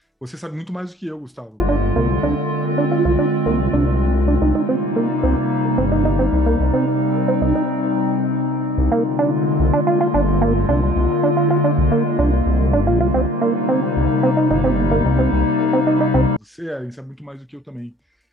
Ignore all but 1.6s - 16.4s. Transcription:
1.60 1.92 G1 medium
1.60 4.37 D3 medium
1.60 4.37 G#3 medium
1.60 2.19 A#3 medium
1.60 4.38 F4 medium
1.69 1.76 D4 loud
1.96 2.19 C2 medium
1.96 2.08 A#3 medium
2.23 2.35 C2 loud
2.23 4.39 C4 medium
2.23 2.35 D4 medium
2.78 2.85 D4 loud
2.92 3.04 F4 medium
3.05 3.16 C2 medium
3.05 3.12 F4 medium
3.19 3.26 D4 loud
3.46 3.69 C2 medium
3.46 3.58 A#3 medium
3.73 4.38 C2 medium
3.73 3.85 D4 medium
4.28 4.35 D4 loud
4.41 4.53 C2 loud
4.41 8.74 C3 medium
4.41 8.74 G3 medium
4.41 6.58 A#3 medium
4.41 4.54 D#4 medium
4.41 8.74 D#4 medium
4.55 4.62 D#4 medium
4.69 4.76 C4 loud
4.96 5.08 A#3 medium
5.23 5.35 C2 medium
5.23 5.35 C4 medium
5.78 6.29 G1 medium
5.78 5.85 C4 loud
5.92 6.04 D#4 medium
6.05 6.12 D#4 medium
6.19 6.26 C4 loud
6.32 6.55 C2 loud
6.46 6.58 A#3 medium
6.60 6.71 C2 loud
6.60 8.76 C4 medium
6.73 6.85 C4 medium
7.28 7.35 C4 loud
7.42 7.53 C2 medium
7.42 7.54 D#4 medium
7.55 7.62 D#4 medium
8.78 8.89 C2 loud
8.78 13.10 D3 medium
8.78 13.10 G#3 medium
8.78 16.37 A#3 medium
8.78 13.10 F4 medium
8.92 9.04 A#3 medium
9.19 9.31 D4 medium
9.60 9.71 C2 medium
9.73 9.81 D4 loud
9.87 9.99 F4 medium
10.01 10.08 F4 medium
10.14 10.65 G1 medium
10.14 10.21 D4 loud
10.41 10.53 A#3 medium
10.69 10.91 C2 loud
10.69 10.81 D4 medium
10.96 11.07 C2 loud
11.23 11.31 D4 loud
11.37 11.49 F4 medium
11.51 11.58 F4 medium
11.64 11.71 D4 loud
11.78 11.89 C2 medium
11.92 12.04 A#3 medium
12.19 12.41 C2 medium
12.19 12.31 D4 medium
12.46 12.75 C2 loud
12.73 12.89 G1 medium
12.73 12.81 D4 loud
12.87 13.02 A#1 medium
12.87 12.99 F4 medium
13.01 13.12 C2 loud
13.01 13.08 F4 medium
13.14 13.26 C2 loud
13.14 16.37 C3 medium
13.14 16.37 G3 medium
13.14 13.21 C4 loud
13.14 16.37 D#4 medium
13.42 13.53 A#3 medium
13.69 13.81 C4 medium
13.96 14.07 C2 medium
14.23 14.30 C4 loud
14.37 14.49 D#4 medium
14.51 15.02 G1 medium
14.51 14.58 D#4 medium
14.64 14.71 C4 loud
14.91 15.03 A#3 medium
15.05 15.28 C2 loud
15.19 15.31 C4 medium
15.32 15.44 C2 loud
15.73 15.81 C4 loud
15.87 15.99 D#4 medium
16.01 16.08 D#4 medium
16.14 16.26 C2 medium
16.14 16.21 C4 loud

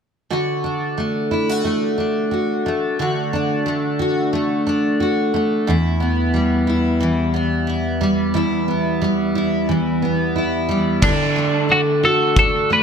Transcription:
0.30 2.98 D3 medium
0.30 1.31 F#4 medium
0.64 1.97 D4 soft
0.98 1.63 A3 soft
1.31 1.49 E4 soft
1.49 2.30 F#4 soft
1.65 2.65 A3 medium
1.98 3.32 D4 soft
2.31 2.98 F#4 soft
2.66 3.65 A3 medium
2.99 5.67 D3 medium
2.99 3.98 F#4 medium
3.33 4.65 D4 soft
3.66 4.32 A3 soft
3.99 4.99 F#4 medium
4.33 5.33 A3 medium
4.67 5.74 D4 soft
5.00 5.67 F#4 soft
5.34 5.74 A3 medium
5.67 8.33 E2 medium
5.67 6.66 E4 medium
6.00 7.33 B3 soft
6.34 8.00 G3 medium
6.67 7.66 E4 medium
7.00 9.68 E3 medium
7.34 8.67 B3 soft
7.67 8.34 E4 medium
8.01 9.00 G3 medium
8.34 11.02 E2 medium
8.34 9.34 E4 soft
8.68 10.01 B3 soft
9.02 10.67 G3 medium
9.35 10.34 E4 medium
9.69 11.02 E3 medium
10.02 11.10 B3 soft
10.36 11.10 E4 soft
10.69 11.10 G3 medium
11.02 12.82 D3 medium
11.02 11.72 D4 medium
11.02 kick medium
11.02 crash medium
11.36 12.69 A3 soft
11.69 12.36 D4 medium
11.69 11.80 F#4 medium
12.03 12.82 F#4 medium
12.03 12.38 A4 medium
12.36 12.82 D4 medium
12.36 12.72 A4 loud
12.36 kick medium
12.70 12.82 A3 soft
12.70 12.82 B4 medium

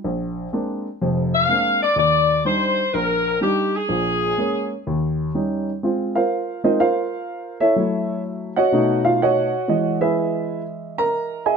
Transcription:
0.04 0.46 A#1 medium
0.53 0.86 G#3 soft
0.53 0.86 A#3 soft
0.53 0.86 C4 soft
0.53 0.87 D4 medium
1.02 1.43 F1 medium
1.02 1.43 F2 medium
1.35 1.79 F5 medium
1.49 1.82 G#3 soft
1.49 1.83 A#3 soft
1.49 1.83 C4 soft
1.49 1.83 D4 medium
1.83 1.97 D5 medium
1.96 2.38 D#2 medium
1.96 2.42 D5 loud
2.45 2.79 G3 soft
2.45 2.79 D4 soft
2.45 2.79 D#4 soft
2.45 2.94 C5 medium
2.94 3.36 A#1 medium
2.94 3.42 A#4 medium
3.41 3.75 G3 soft
3.41 3.75 D4 soft
3.41 3.75 D#4 medium
3.41 3.72 G4 medium
3.75 4.71 G#4 medium
3.89 4.31 A#1 medium
3.89 4.31 A#2 medium
4.38 4.72 G#3 soft
4.38 4.72 A#3 soft
4.38 4.72 C#4 medium
4.87 5.28 D#2 medium
5.34 5.68 G3 soft
5.34 5.69 C#4 soft
5.34 5.69 D#4 medium
5.83 6.20 G#3 soft
5.83 6.20 C4 soft
5.83 6.14 F4 medium
6.15 6.60 F4 medium
6.15 6.60 A#4 medium
6.15 6.61 C5 medium
6.15 6.60 F5 medium
6.64 6.78 G#3 soft
6.64 6.78 C4 soft
6.64 6.79 D#4 medium
6.64 6.78 F4 soft
6.64 6.79 A#4 medium
6.64 6.79 C5 medium
6.64 6.79 D#5 medium
6.80 7.56 F4 medium
6.80 7.56 A#4 medium
6.80 7.56 C5 medium
6.80 7.56 F5 medium
7.60 7.76 E4 medium
7.60 8.20 A4 medium
7.60 8.20 C#5 medium
7.60 8.20 E5 medium
7.76 8.52 F#3 soft
7.76 8.53 A3 soft
7.76 8.53 E4 medium
8.56 9.01 F#4 medium
8.56 9.02 C#5 medium
8.56 9.02 D#5 medium
8.56 9.01 F#5 medium
8.72 9.48 B2 soft
8.72 9.49 A3 soft
8.72 9.49 D#4 medium
9.05 9.20 F4 medium
9.05 9.20 F5 medium
9.22 9.98 F#4 medium
9.22 9.98 C#5 medium
9.22 9.68 D#5 medium
9.22 9.98 F#5 medium
9.68 11.56 E3 soft
9.68 11.56 G#3 soft
9.68 11.45 D#5 medium
10.01 10.61 E4 medium
10.01 10.61 G#4 medium
10.01 10.61 B4 medium
10.01 10.61 E5 medium
10.98 11.43 A#4 medium
10.98 11.42 A#5 medium
11.46 11.56 G#4 medium
11.46 11.56 D#5 medium
11.46 11.56 E5 medium
11.46 11.56 G#5 medium

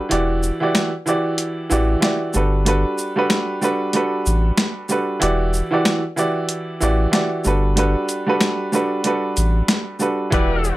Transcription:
0.09 0.52 E1 loud
0.09 0.56 E3 loud
0.09 0.57 E4 medium
0.09 0.57 F#4 medium
0.09 0.58 G4 medium
0.09 0.58 D5 loud
0.09 closed hi-hat loud
0.43 shaker soft
0.60 0.90 E3 loud
0.60 0.90 E4 medium
0.60 0.91 F#4 medium
0.60 0.91 G4 medium
0.60 0.92 D5 loud
0.75 snare loud
0.75 closed hi-hat medium
1.06 1.66 E3 medium
1.06 1.66 E4 medium
1.06 1.67 F#4 medium
1.06 1.67 G4 medium
1.06 1.68 D5 loud
1.06 shaker medium
1.38 closed hi-hat medium
1.69 1.96 A1 medium
1.69 1.99 E3 loud
1.69 2.00 E4 medium
1.69 2.00 F#4 medium
1.69 2.01 G4 medium
1.69 2.02 D5 loud
1.69 shaker medium
2.00 2.31 E3 medium
2.00 2.32 E4 medium
2.00 2.32 F#4 medium
2.00 2.32 G4 medium
2.00 2.33 D5 medium
2.00 snare loud
2.00 snare medium
2.00 closed hi-hat medium
2.34 2.85 G1 loud
2.34 2.64 G3 medium
2.34 2.64 D4 medium
2.34 2.65 F#4 medium
2.34 2.65 A4 medium
2.34 2.65 B4 medium
2.34 shaker medium
2.65 3.12 G3 medium
2.65 3.13 D4 medium
2.65 3.13 F#4 medium
2.65 3.13 A4 medium
2.65 3.14 B4 loud
2.65 closed hi-hat loud
2.98 shaker medium
3.16 3.58 G3 loud
3.16 3.59 D4 medium
3.16 3.59 F#4 medium
3.16 3.59 A4 medium
3.16 3.60 B4 loud
3.30 snare loud
3.30 snare medium
3.30 closed hi-hat medium
3.61 3.92 G3 medium
3.61 3.92 D4 medium
3.61 3.92 F#4 medium
3.61 3.93 A4 medium
3.61 3.93 B4 loud
3.61 shaker medium
3.93 4.83 G3 medium
3.93 4.84 D4 medium
3.93 4.84 F#4 medium
3.93 4.84 A4 medium
3.93 4.85 B4 loud
3.93 closed hi-hat medium
4.26 4.51 A1 medium
4.26 shaker medium
4.58 snare loud
4.58 snare medium
4.58 closed hi-hat medium
4.89 5.19 G3 medium
4.89 5.20 D4 medium
4.89 5.20 F#4 medium
4.89 5.20 A4 medium
4.89 5.21 B4 medium
4.89 shaker medium
5.20 5.62 E1 loud
5.20 5.67 E3 loud
5.20 5.67 E4 medium
5.20 5.68 F#4 medium
5.20 5.68 G4 medium
5.20 5.69 D5 loud
5.20 closed hi-hat loud
5.54 shaker medium
5.71 6.01 E3 medium
5.71 6.01 E4 medium
5.71 6.01 F#4 medium
5.71 6.02 G4 medium
5.71 6.02 D5 loud
5.85 snare loud
5.85 closed hi-hat medium
6.16 6.77 E3 loud
6.16 6.77 E4 medium
6.16 6.77 F#4 medium
6.16 6.78 G4 medium
6.16 6.78 D5 loud
6.16 shaker medium
6.49 closed hi-hat medium
6.80 7.07 A1 medium
6.80 7.10 E3 loud
6.80 7.10 E4 medium
6.80 7.11 F#4 medium
6.80 7.12 G4 medium
6.80 7.12 D5 loud
6.80 shaker medium
7.11 7.42 E3 medium
7.11 7.42 E4 medium
7.11 7.43 F#4 medium
7.11 7.43 G4 medium
7.11 7.44 D5 medium
7.11 snare loud
7.11 snare medium
7.11 closed hi-hat medium
7.44 7.96 G1 loud
7.44 7.74 G3 medium
7.44 7.75 D4 medium
7.44 7.75 F#4 medium
7.44 7.76 A4 medium
7.44 7.76 B4 medium
7.44 shaker medium
7.76 8.23 G3 medium
7.76 8.23 D4 medium
7.76 8.24 F#4 medium
7.76 8.24 A4 medium
7.76 8.24 B4 loud
7.76 closed hi-hat loud
8.09 closed hi-hat medium
8.09 shaker medium
8.26 8.69 G3 loud
8.26 8.69 D4 medium
8.26 8.70 F#4 medium
8.26 8.70 A4 medium
8.26 8.70 B4 loud
8.41 snare loud
8.41 closed hi-hat medium
8.72 9.02 G3 medium
8.72 9.03 D4 medium
8.72 9.03 F#4 medium
8.72 9.04 A4 medium
8.72 9.04 B4 loud
8.72 shaker medium
9.04 9.94 G3 medium
9.04 9.94 D4 medium
9.04 9.95 F#4 medium
9.04 9.95 A4 medium
9.04 9.95 B4 loud
9.04 closed hi-hat medium
9.37 9.62 A1 medium
9.37 closed hi-hat medium
9.37 shaker medium
9.68 snare loud
9.68 snare medium
9.68 closed hi-hat medium
9.99 10.30 G3 medium
9.99 10.30 D4 medium
9.99 10.30 F#4 medium
9.99 10.31 A4 medium
9.99 10.31 B4 medium
9.99 shaker medium
10.30 10.73 E1 loud
10.30 10.76 E3 medium
10.30 10.76 G3 medium
10.30 10.76 E4 medium
10.30 10.76 F#4 medium
10.30 10.76 G4 medium
10.30 10.76 B4 loud
10.30 10.76 D5 loud
10.30 kick loud
10.30 closed hi-hat loud
10.64 shaker soft

